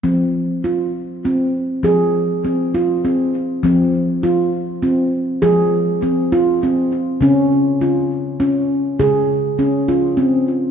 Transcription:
<<
  \new Staff \with { instrumentName = "Handpan" } { \time 6/8 \key f \minor \tempo 4. = 67 c'4 f'4 c'4 | aes'4 c'8 f'8 c'4 | c'4 f'4 c'4 | aes'4 c'8 f'8 c'4 |
des'4 f'4 des'4 | aes'4 des'8 f'8 c'4 | }
  \new Staff \with { instrumentName = "Handpan" } { \clef bass \time 6/8 \key f \minor f2. | f2. | f2. | f2. |
des2. | des2. | }
>>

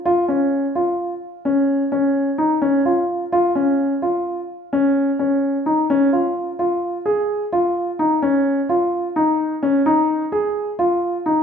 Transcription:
\new Staff \with { instrumentName = "Grand piano" } { \time 7/8 \key des \major \tempo 4 = 128 f'8 des'4 f'4 r8 des'8~ | des'8 des'4 ees'8 des'8 f'4 | f'8 des'4 f'4 r8 des'8~ | des'8 des'4 ees'8 des'8 f'4 |
f'4 aes'4 f'4 ees'8 | des'4 f'4 ees'4 des'8 | ees'4 aes'4 f'4 ees'8 | }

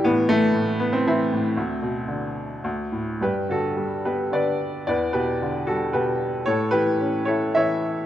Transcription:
<<
  \new Staff \with { instrumentName = "Upright piano" } { \time 3/4 \key g \major \tempo 4 = 110 << { b8 a4 b16 c'16 e'4~ | e'2 r4 | b'8 a'4 b'8 d''4 | d''8 b'4 a'8 b'8. r16 |
cis''8 b'4 cis''8 e''4 | } \\ { e4. r8 c'4~ | c'2 r4 | g'8 fis'4 g'8 b'4 | b'8 g'4 fis'8 g'8. r16 |
a'8 g'4 a'8 cis''4 | } >> }
  \new Staff \with { instrumentName = "Upright piano" } { \clef bass \time 3/4 \key g \major a,8 e8 a,4 e8 a,8 | d,8 b,8 d4 d,8 a,8 | g,8 d8 g8 b8 d4 | e,8 b,8 d8 g8 b,4 |
a,8 e8 cis'8 e'8 e4 | }
>>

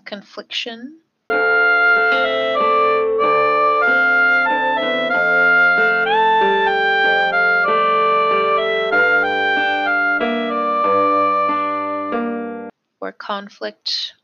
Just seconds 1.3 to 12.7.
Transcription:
<<
  \new Staff \with { instrumentName = "Harmonica" } { \time 3/4 \key d \minor \tempo 4 = 95 f''4. e''8 d''4 | d''4 f''4 a''8 e''8 | f''4. a''4 g''8~ | g''8 f''8 d''4. e''8 |
f''8 g''4 f''8 e''8 d''8~ | d''2~ d''8 r8 | }
  \new Staff \with { instrumentName = "Steel-string acoustic guitar" } { \clef bass \time 3/4 \key d \minor << { r4 a16 c'8. a4 | r4 c'2 | r4 a4 g4~ | g4 a4 g4~ |
g4 d'4 bes4 | r4 d'4 bes4 | } \\ { d,2. | d,2 d,8 e,8 | f,2. | f,2. |
g,2. | g,2. | } >> }
>>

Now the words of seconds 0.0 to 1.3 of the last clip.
confliction